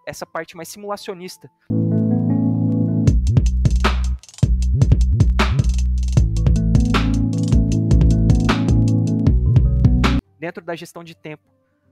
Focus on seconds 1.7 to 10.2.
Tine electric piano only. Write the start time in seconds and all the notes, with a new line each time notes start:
Already playing: A2 E3 A3 B3 C#4
1.72 E3
1.92 A3
2.11 B3
2.30 C#4
2.49 A2
2.69 E3
2.88 A3
6.17 A2
6.37 E3
6.56 A3
6.75 B3
6.94 C#4
7.13 A2
7.33 E3
7.53 A3
7.72 A2
7.91 E3
8.11 A3
8.30 B3
8.49 C#4
8.69 A2
8.88 E3
9.07 A3
9.26 B2
9.46 D3
9.65 F#3
9.85 B3
10.04 C#4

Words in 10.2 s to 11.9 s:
dentro da gestão de tempo.